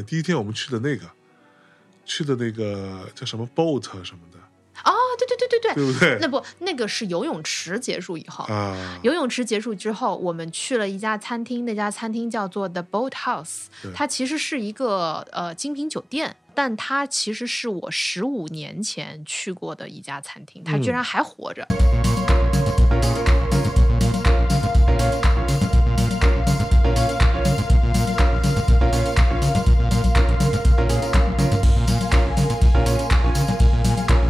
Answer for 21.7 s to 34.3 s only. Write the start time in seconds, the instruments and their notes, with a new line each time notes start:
Already playing: ambient pad A#4 F5 C6, analog synth pad C#5
21.80 acid bass A#2, kick, closed hi-hat, tambourine
21.93 acid bass A#2
22.04 acid bass A#2, open hi-hat, tambourine, low conga
22.17 closed hi-hat, tambourine, low conga
22.29 acid bass A#2, grand piano C#4 F4 A#4, kick, clap, closed hi-hat, tambourine
22.42 acid bass A#1
22.53 acid bass C#3, open hi-hat, tambourine, low conga
22.66 acid bass G#2, closed hi-hat, tambourine
22.78 acid bass A#2, kick, closed hi-hat, tambourine
22.91 acid bass A#2, grand piano C#4 F4 A#4
23.02 acid bass A#2, grand piano C#4 F4 G#4, open hi-hat, tambourine
23.15 grand piano C#4 F4 A#4, closed hi-hat, tambourine
23.27 acid bass A#2, kick, clap, closed hi-hat, tambourine
23.40 acid bass A#1
23.52 acid bass C#3, grand piano C#4 F4 A#4, open hi-hat, tambourine, low conga
23.64 acid bass G#2, closed hi-hat, tambourine
23.76 acid bass A#2, analog synth pad F5, kick, closed hi-hat, tambourine
23.89 acid bass A#2
24.01 acid bass A#2, open hi-hat, tambourine, low conga
24.14 closed hi-hat, tambourine, low conga
24.25 acid bass A#2, grand piano C#4 F4 A#4, kick, clap, closed hi-hat, tambourine
24.39 acid bass A#1
24.50 acid bass C#3, open hi-hat, tambourine, low conga
24.63 acid bass G#2, closed hi-hat, tambourine
24.75 acid bass A#2, kick, closed hi-hat, tambourine
24.88 acid bass A#2, grand piano C#4 F4 A#4, kick
24.99 acid bass A#2, grand piano C#4 F4 C#5, open hi-hat, tambourine
25.12 closed hi-hat, tambourine
25.24 acid bass A#2, kick, clap, closed hi-hat, tambourine
25.37 acid bass A#1, grand piano C#4 F4 C#5
25.48 acid bass C#3, open hi-hat, tambourine
25.61 acid bass G#2, closed hi-hat, tambourine, low conga
25.73 acid bass A#2, kick, closed hi-hat, tambourine
25.86 acid bass A#2
25.98 acid bass A#2, open hi-hat, tambourine, low conga
26.11 closed hi-hat, tambourine, low conga
26.22 acid bass A#2, grand piano C#4 F4 A#4, kick, clap, closed hi-hat, tambourine
26.35 acid bass A#1
26.47 acid bass C#3, open hi-hat, tambourine, low conga
26.60 acid bass G#2, closed hi-hat, tambourine
26.71 acid bass A#2, kick, closed hi-hat, tambourine
26.84 acid bass A#2, grand piano C#4 F4 A#4
26.96 acid bass A#2, grand piano C#4 F4 C#5, open hi-hat, tambourine
27.09 closed hi-hat, tambourine
27.21 acid bass A#2, kick, clap, closed hi-hat
27.34 acid bass A#1, grand piano C#4 F4 C#5
27.45 acid bass C#3, open hi-hat, tambourine, low conga
27.58 acid bass G#2, closed hi-hat, tambourine
27.70 acid bass A#2, kick, closed hi-hat, tambourine
27.83 acid bass A#2
27.94 acid bass A#2, open hi-hat, tambourine, low conga
28.07 closed hi-hat, tambourine, low conga
28.19 acid bass A#2, grand piano C#4 F4 A#4, kick, clap, closed hi-hat, tambourine
28.32 acid bass A#1
28.44 acid bass C#3, open hi-hat, tambourine, low conga
28.56 acid bass G#2, closed hi-hat, tambourine
28.68 acid bass A#2, kick, closed hi-hat, tambourine
28.81 acid bass A#2, grand piano C#4 F4 A#4
28.93 acid bass A#2, grand piano C#4 F4 C#5, open hi-hat, tambourine
29.06 closed hi-hat, tambourine
29.17 acid bass A#2, kick, clap, closed hi-hat, tambourine
29.30 acid bass A#1, grand piano C#4 F4 C#5
29.42 acid bass C#3, open hi-hat, tambourine
29.55 acid bass G#2, closed hi-hat, tambourine, low conga
29.66 acid bass A#2, kick, closed hi-hat, tambourine
29.79 acid bass A#2
29.91 acid bass A#2, open hi-hat, tambourine, low conga
30.04 kick, closed hi-hat, tambourine, low conga
30.16 acid bass A#2, grand piano C#4 F4 A#4, kick, clap, closed hi-hat, tambourine
30.29 acid bass A#1, closed hi-hat
30.40 acid bass C#3, open hi-hat, tambourine, low conga
30.53 acid bass G#2, closed hi-hat, tambourine
30.65 acid bass A#2, kick, closed hi-hat, tambourine
30.78 acid bass A#2, grand piano C#4 F4 A#4
30.89 acid bass A#2, grand piano C#4 F4 G#4, open hi-hat, tambourine
31.02 grand piano C#4 F4 A#4, closed hi-hat, tambourine
31.14 acid bass A#2, kick, clap, closed hi-hat, high tom, tambourine
31.27 acid bass A#1, high tom
31.39 acid bass C#3, grand piano C#4 F4 A#4, open hi-hat, tambourine, low conga
31.52 acid bass G#2, closed hi-hat, mid tom, tambourine
31.63 acid bass A#2, analog synth pad G#5, kick, closed hi-hat, ride, tambourine, crash
31.76 acid bass A#2
31.87 acid bass A#2, open hi-hat, tambourine, low conga
32.01 closed hi-hat, tambourine, low conga
32.12 acid bass A#2, grand piano C#4 F4 A#4, kick, clap, closed hi-hat, ride, tambourine
32.25 acid bass A#1
32.37 acid bass C#3, open hi-hat, tambourine, low conga
32.50 acid bass A#2, closed hi-hat, tambourine
32.62 acid bass A#2, kick, closed hi-hat, ride, tambourine
32.74 acid bass A#2, grand piano C#4 F4 A#4, kick
32.86 acid bass A#2, grand piano C#4 F4 C#5, open hi-hat, tambourine
32.99 closed hi-hat, tambourine
33.11 acid bass A#2, kick, clap, closed hi-hat, ride
33.24 acid bass A#1, grand piano C#4 F4 C#5
33.35 acid bass C#3, open hi-hat, tambourine
33.47 acid bass A#2, closed hi-hat, tambourine, low conga
33.59 acid bass A#2, kick, closed hi-hat, ride, tambourine
33.73 acid bass A#2
33.84 acid bass A#2, open hi-hat, tambourine, low conga
33.97 closed hi-hat, tambourine, low conga
34.08 acid bass A#2, grand piano C#4 F4 A#4, kick, clap, closed hi-hat, ride, tambourine
34.22 acid bass A#1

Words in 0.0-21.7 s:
第一天我们去的那个，去的那个叫什么 boat 什么的，哦，对对对对对，对不对？那不那个是游泳池结束以后，啊，游泳池结束之后，我们去了一家餐厅，那家餐厅叫做 The Boat House，它其实是一个呃精品酒店，但它其实是我十五年前去过的一家餐厅，它居然还活着。